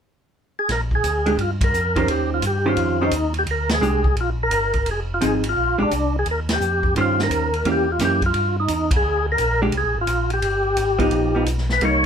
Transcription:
0.59 0.71 G#4 medium
0.69 1.03 A#1 medium
0.69 0.81 A#4 medium
0.69 kick soft
0.69 snare soft
0.69 ride medium
0.91 kick soft
0.95 1.37 G#4 medium
1.04 1.38 D2 medium
1.04 kick soft
1.04 hi-hat pedal medium
1.04 ride medium
1.26 1.37 G#3 medium
1.26 1.38 D4 medium
1.26 1.38 G4 medium
1.26 ride soft
1.38 1.72 G2 medium
1.38 1.51 F4 medium
1.38 kick soft
1.38 ride soft
1.61 2.11 A#4 medium
1.61 kick medium
1.61 ride medium
1.73 2.07 F2 medium
1.73 hi-hat pedal medium
1.96 2.41 D#3 medium
1.96 2.41 C#4 medium
1.96 2.41 G4 medium
1.96 2.41 C5 medium
1.96 kick soft
1.96 ride soft
2.07 2.42 D#2 medium
2.07 2.30 G4 medium
2.07 kick soft
2.07 ride medium
2.34 2.45 F4 medium
2.42 2.77 G2 medium
2.42 kick soft
2.42 hi-hat pedal medium
2.42 ride medium
2.47 2.66 G4 medium
2.66 2.98 D#3 medium
2.66 2.98 C#4 medium
2.66 3.03 F4 medium
2.66 2.98 G4 medium
2.66 2.99 C5 medium
2.77 3.11 F2 medium
2.77 kick soft
2.77 ride soft
3.01 3.12 D#3 medium
3.01 3.12 C#4 medium
3.01 3.33 D#4 medium
3.01 3.12 G4 medium
3.01 3.12 C5 medium
3.11 3.46 D#2 medium
3.11 kick soft
3.11 hi-hat pedal medium
3.11 ride medium
3.34 ride soft
3.39 3.43 G4 medium
3.46 3.81 D2 medium
3.46 kick soft
3.46 ride medium
3.51 3.70 A#4 medium
3.69 snare medium
3.69 ride medium
3.74 4.16 G#4 medium
3.81 4.16 C2 medium
3.81 4.02 G#3 soft
3.81 4.02 D4 medium
3.81 4.03 G4 medium
3.81 hi-hat pedal soft
4.04 kick medium
4.16 4.50 A#1 medium
4.16 kick soft
4.16 ride soft
4.21 4.30 F4 medium
4.43 4.90 A#4 medium
4.51 4.85 G1 medium
4.51 kick soft
4.51 hi-hat pedal soft
4.51 ride medium
4.73 kick soft
4.73 ride soft
4.86 5.20 F1 medium
4.86 kick soft
4.86 ride medium
4.91 5.00 G#4 medium
5.14 5.24 F4 medium
5.21 5.55 G#1 medium
5.21 5.41 F3 soft
5.21 5.42 C4 medium
5.21 5.42 D#4 medium
5.21 5.42 G#4 medium
5.21 kick soft
5.21 hi-hat pedal medium
5.21 ride medium
5.26 5.35 G#4 medium
5.44 ride medium
5.49 5.79 F4 medium
5.56 5.77 A#1 medium
5.56 kick soft
5.78 5.85 A#1 soft
5.78 5.89 G#3 medium
5.78 5.90 D4 medium
5.78 5.90 G4 medium
5.83 6.16 D4 medium
5.91 6.25 C2 medium
5.91 kick soft
5.91 hi-hat pedal medium
5.91 ride medium
6.19 6.28 G#4 medium
6.26 6.59 D#2 medium
6.26 kick soft
6.26 ride medium
6.31 6.40 A#4 medium
6.49 snare medium
6.49 ride medium
6.54 6.95 G4 medium
6.60 6.94 F2 medium
6.60 hi-hat pedal soft
6.83 kick medium
6.96 7.29 G2 medium
6.96 7.49 D#3 medium
6.96 7.49 C#4 medium
6.96 7.49 G4 soft
6.96 7.49 C5 medium
6.96 kick soft
6.96 ride medium
7.01 7.21 F4 medium
7.19 snare soft
7.23 7.69 A#4 medium
7.30 7.64 D#2 medium
7.30 kick soft
7.30 hi-hat pedal soft
7.30 ride medium
7.54 ride soft
7.64 7.98 E2 medium
7.64 7.85 E3 soft
7.64 7.86 A#3 medium
7.64 7.86 C#4 medium
7.64 7.86 G4 medium
7.64 kick soft
7.64 ride soft
7.72 7.91 G4 medium
7.92 8.01 F4 medium
7.99 8.33 F#2 medium
7.99 8.20 E3 soft
7.99 8.21 A#3 soft
7.99 8.20 C#4 medium
7.99 8.21 G4 medium
7.99 kick soft
7.99 snare soft
7.99 hi-hat pedal medium
7.99 ride medium
8.05 8.23 G4 medium
8.22 kick soft
8.22 ride soft
8.26 8.56 F4 medium
8.34 8.68 G2 medium
8.34 kick soft
8.34 ride medium
8.60 8.91 D#4 medium
8.68 9.02 E2 medium
8.68 kick soft
8.68 hi-hat pedal medium
8.68 ride medium
8.91 kick medium
8.91 ride medium
8.96 9.26 G#4 medium
9.02 9.37 D2 medium
9.32 9.61 A#4 loud
9.38 9.72 A#1 medium
9.38 kick soft
9.38 hi-hat pedal medium
9.38 ride medium
9.62 9.72 G#3 medium
9.62 9.72 D4 medium
9.62 9.73 G4 medium
9.72 9.84 C2 medium
9.72 kick soft
9.72 ride soft
9.78 9.98 G#4 medium
9.84 9.96 A#1 medium
9.95 10.06 G#1 medium
10.01 10.31 F4 loud
10.07 10.41 A#1 medium
10.07 kick soft
10.07 hi-hat pedal soft
10.07 ride medium
10.30 11.44 G4 medium
10.30 ride soft
10.42 10.76 G1 medium
10.42 kick soft
10.42 ride medium
10.76 11.10 G#1 medium
10.76 kick soft
10.76 hi-hat pedal soft
10.76 ride medium
10.99 11.32 F3 medium
10.99 11.32 B3 medium
10.99 11.32 D#4 medium
10.99 kick medium
10.99 ride soft
11.11 11.45 A#1 medium
11.11 kick soft
11.11 ride soft
11.35 11.46 F3 medium
11.35 11.46 B3 medium
11.35 11.46 D#4 medium
11.46 11.80 B1 medium
11.46 kick soft
11.46 hi-hat pedal medium
11.46 ride medium
11.58 snare soft
11.69 11.83 B4 medium
11.69 snare soft
11.81 12.06 C2 medium
11.81 12.02 G3 soft
11.81 12.02 A#3 soft
11.81 12.02 D#4 soft
11.81 kick soft
11.81 ride medium
11.85 12.04 C#5 medium

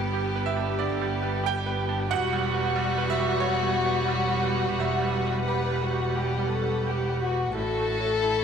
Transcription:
0.00 2.13 G1 medium
0.00 0.76 G2 medium
0.00 1.01 G3 medium
0.00 2.11 G3 soft
0.00 2.08 B3 medium
0.00 2.07 G4 medium
0.00 2.11 G4 soft
0.00 0.35 B4 medium
0.00 2.11 B4 soft
0.13 0.49 G4 medium
0.35 0.71 B4 medium
0.46 0.77 E5 medium
0.56 0.92 D4 medium
0.79 1.14 D3 medium
0.79 1.41 D5 medium
1.01 1.37 G3 medium
1.23 1.58 B4 medium
1.44 1.80 G4 medium
1.44 1.77 G5 loud
1.66 2.02 B4 medium
1.89 2.11 D4 medium
2.11 7.55 E1 medium
2.11 3.38 E2 medium
2.11 7.30 G3 medium
2.11 7.52 G3 medium
2.11 5.38 F#4 loud
2.11 7.51 B4 medium
2.11 3.05 F#5 loud
2.11 7.55 F#5 medium
2.33 2.68 G3 medium
2.54 2.89 B4 medium
2.76 3.11 G3 medium
2.98 3.33 B4 medium
3.10 3.40 E5 loud
3.19 3.55 F#4 medium
3.40 3.77 B2 medium
3.40 4.39 C#5 loud
3.63 3.99 G3 medium
3.85 4.23 B4 medium
4.08 4.46 G3 medium
4.31 4.41 B4 medium
4.43 4.77 B4 medium
4.55 4.93 F#4 soft
4.78 6.13 E2 medium
4.78 6.82 E5 medium
5.01 5.39 G3 soft
5.25 5.62 B4 soft
5.48 5.85 G4 medium
5.48 5.80 B4 medium
5.71 6.08 B4 medium
5.83 6.17 F#4 medium
5.93 6.30 F#4 soft
6.16 6.53 B2 medium
6.16 6.51 G4 medium
6.39 6.76 G3 soft
6.50 6.85 A4 medium
6.62 6.99 B4 soft
6.86 7.23 G4 soft
6.86 7.21 G4 medium
7.08 7.45 B4 soft
7.21 7.54 F#4 medium
7.31 7.54 F#4 soft
7.54 8.44 A1 medium
7.54 8.44 A2 medium
7.54 8.44 A3 soft
7.54 8.44 E4 soft
7.54 8.24 F#4 medium
7.54 8.44 A4 medium
7.54 8.44 E5 soft
7.77 8.13 A3 soft
8.00 8.36 C#5 soft
8.22 8.44 E4 medium
8.22 8.44 A4 soft

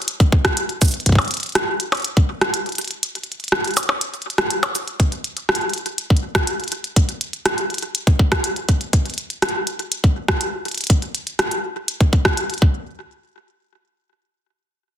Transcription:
0.02 closed hi-hat soft
0.08 closed hi-hat medium
0.20 kick loud
0.20 closed hi-hat soft
0.32 kick loud
0.45 kick medium
0.45 cross-stick loud
0.45 closed hi-hat soft
0.57 closed hi-hat medium
0.69 closed hi-hat soft
0.82 kick medium
0.82 closed hi-hat medium
0.82 cabasa medium
0.85 cabasa soft
0.88 cabasa soft
0.91 closed hi-hat soft
0.91 cabasa soft
1.00 closed hi-hat soft
1.06 kick soft
1.06 closed hi-hat medium
1.09 kick medium
1.12 kick medium
1.12 closed hi-hat soft
1.15 kick medium
1.15 closed hi-hat soft
1.15 percussion blips soft
1.22 closed hi-hat soft
1.25 closed hi-hat soft
1.28 closed hi-hat soft
1.31 closed hi-hat medium
1.34 closed hi-hat soft
1.37 closed hi-hat soft
1.40 closed hi-hat soft
1.43 closed hi-hat soft
1.49 closed hi-hat soft
1.52 cross-stick loud
1.52 closed hi-hat soft
1.55 closed hi-hat medium
1.80 closed hi-hat medium
1.92 closed hi-hat soft
1.92 percussion blips medium
1.95 closed hi-hat soft
1.97 closed hi-hat soft
2.00 closed hi-hat soft
2.02 closed hi-hat soft
2.05 closed hi-hat medium
2.17 kick loud
2.17 closed hi-hat soft
2.41 cross-stick loud
2.41 closed hi-hat soft
2.54 closed hi-hat medium
2.66 closed hi-hat soft
2.69 closed hi-hat soft
2.72 closed hi-hat soft
2.75 closed hi-hat soft
2.78 closed hi-hat medium
2.81 closed hi-hat soft
2.85 closed hi-hat soft
2.88 closed hi-hat soft
2.91 closed hi-hat soft
3.03 closed hi-hat medium
3.15 closed hi-hat soft
3.24 closed hi-hat soft
3.32 closed hi-hat soft
3.40 closed hi-hat soft
3.44 closed hi-hat soft
3.48 closed hi-hat soft
3.52 cross-stick loud
3.64 closed hi-hat soft
3.68 closed hi-hat soft
3.71 closed hi-hat soft
3.74 closed hi-hat soft
3.77 closed hi-hat medium
3.77 cabasa medium
3.77 percussion blips soft
3.83 closed hi-hat soft
3.89 percussion blips medium
4.01 closed hi-hat loud
4.14 closed hi-hat soft
4.22 closed hi-hat soft
4.30 closed hi-hat soft
4.38 cross-stick loud
4.38 closed hi-hat soft
4.51 closed hi-hat loud
4.63 closed hi-hat soft
4.63 percussion blips medium
4.75 closed hi-hat medium
4.75 cabasa medium
4.88 closed hi-hat soft
5.00 kick loud
5.00 closed hi-hat medium
5.12 closed hi-hat soft
5.24 closed hi-hat medium
5.37 closed hi-hat soft
5.49 cross-stick loud
5.55 closed hi-hat medium
5.61 closed hi-hat soft
5.69 closed hi-hat soft
5.74 closed hi-hat medium
5.78 closed hi-hat soft
5.86 closed hi-hat soft
5.98 closed hi-hat medium
6.10 kick loud
6.17 closed hi-hat soft
6.35 kick medium
6.35 cross-stick loud
6.35 closed hi-hat soft
6.47 closed hi-hat loud
6.60 closed hi-hat soft
6.64 closed hi-hat soft
6.68 closed hi-hat soft
6.72 closed hi-hat medium
6.84 closed hi-hat soft
6.96 kick loud
6.96 closed hi-hat medium
7.09 closed hi-hat soft
7.21 closed hi-hat medium
7.33 closed hi-hat soft
7.46 cross-stick loud
7.46 closed hi-hat loud
7.58 closed hi-hat soft
7.70 closed hi-hat soft
7.74 closed hi-hat soft
7.78 closed hi-hat medium
7.83 closed hi-hat soft
7.95 closed hi-hat loud
8.07 kick loud
8.07 closed hi-hat soft
8.19 kick loud
8.32 kick medium
8.32 cross-stick loud
8.32 closed hi-hat soft
8.44 closed hi-hat medium
8.56 closed hi-hat soft
8.69 kick medium
8.69 closed hi-hat medium
8.81 closed hi-hat soft
8.93 kick loud
8.93 closed hi-hat medium
9.06 closed hi-hat soft
9.10 closed hi-hat soft
9.14 closed hi-hat soft
9.18 closed hi-hat medium
9.30 closed hi-hat soft
9.42 cross-stick loud
9.42 closed hi-hat medium
9.49 closed hi-hat soft
9.67 closed hi-hat medium
9.79 closed hi-hat soft
9.92 closed hi-hat medium
10.04 kick loud
10.04 closed hi-hat soft
10.28 kick medium
10.28 cross-stick loud
10.41 closed hi-hat medium
10.65 closed hi-hat soft
10.68 closed hi-hat soft
10.72 closed hi-hat soft
10.75 closed hi-hat soft
10.78 closed hi-hat soft
10.81 closed hi-hat soft
10.84 closed hi-hat medium
10.87 kick loud
10.87 closed hi-hat medium
10.90 closed hi-hat medium
11.02 closed hi-hat soft
11.15 closed hi-hat medium
11.27 closed hi-hat soft
11.39 cross-stick loud
11.39 closed hi-hat medium
11.51 closed hi-hat soft
11.88 closed hi-hat medium
12.01 kick loud
12.01 closed hi-hat soft
12.13 kick loud
12.13 closed hi-hat soft
12.25 kick medium
12.25 cross-stick loud
12.37 closed hi-hat medium
12.50 closed hi-hat soft
12.54 closed hi-hat soft
12.58 closed hi-hat soft
12.62 kick loud

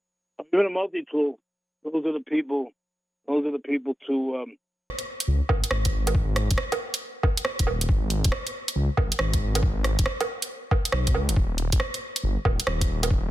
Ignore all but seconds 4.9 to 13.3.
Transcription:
4.99 closed hi-hat soft
5.20 closed hi-hat medium
5.28 5.41 C#2 medium
5.49 5.63 G#1 medium
5.49 kick loud
5.49 low woodblock soft
5.64 closed hi-hat medium
5.71 6.49 G#1 loud
5.71 cross-stick loud
5.85 kick medium
5.85 closed hi-hat soft
6.07 closed hi-hat medium
6.07 low woodblock soft
6.15 kick loud
6.36 cross-stick medium
6.36 closed hi-hat soft
6.51 6.58 D#1 medium
6.51 kick loud
6.51 closed hi-hat medium
6.58 cross-stick loud
6.72 closed hi-hat soft
6.72 low woodblock medium
6.94 closed hi-hat medium
7.23 kick loud
7.23 low woodblock soft
7.37 closed hi-hat medium
7.45 cross-stick loud
7.59 7.88 D#1 medium
7.59 kick medium
7.59 closed hi-hat soft
7.67 low woodblock soft
7.81 closed hi-hat medium
7.89 8.23 G#1 loud
7.89 kick loud
8.10 closed hi-hat soft
8.24 8.32 D#1 medium
8.24 kick loud
8.24 closed hi-hat medium
8.32 cross-stick loud
8.47 closed hi-hat soft
8.68 closed hi-hat medium
8.76 8.89 C#2 medium
8.97 9.11 G#1 medium
8.97 kick loud
8.97 low woodblock soft
9.12 closed hi-hat medium
9.19 9.97 G#1 loud
9.19 cross-stick loud
9.33 kick medium
9.33 closed hi-hat soft
9.55 closed hi-hat medium
9.55 low woodblock soft
9.63 kick loud
9.84 cross-stick medium
9.84 closed hi-hat soft
9.99 10.06 D#1 medium
9.99 kick loud
9.99 closed hi-hat medium
10.06 cross-stick loud
10.21 closed hi-hat soft
10.21 low woodblock medium
10.42 closed hi-hat medium
10.71 kick loud
10.71 low woodblock soft
10.85 closed hi-hat medium
10.92 11.16 B1 medium
10.92 cross-stick loud
11.07 kick medium
11.07 closed hi-hat soft
11.14 11.30 C#2 medium
11.14 low woodblock soft
11.29 11.36 F#1 loud
11.29 closed hi-hat medium
11.36 11.71 D#1 loud
11.36 kick loud
11.58 closed hi-hat soft
11.72 11.79 A#1 medium
11.72 kick loud
11.72 closed hi-hat medium
11.80 cross-stick loud
11.94 closed hi-hat soft
12.16 closed hi-hat soft
12.23 12.37 G1 medium
12.45 12.59 D#1 medium
12.45 kick loud
12.45 low woodblock soft
12.60 closed hi-hat soft
12.67 13.30 D#1 loud
12.67 cross-stick loud
12.81 kick medium
12.81 closed hi-hat soft
13.03 closed hi-hat medium
13.03 low woodblock soft
13.10 kick loud

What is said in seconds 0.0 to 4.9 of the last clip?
or even a multi tool, those are the people. Those are the people to um,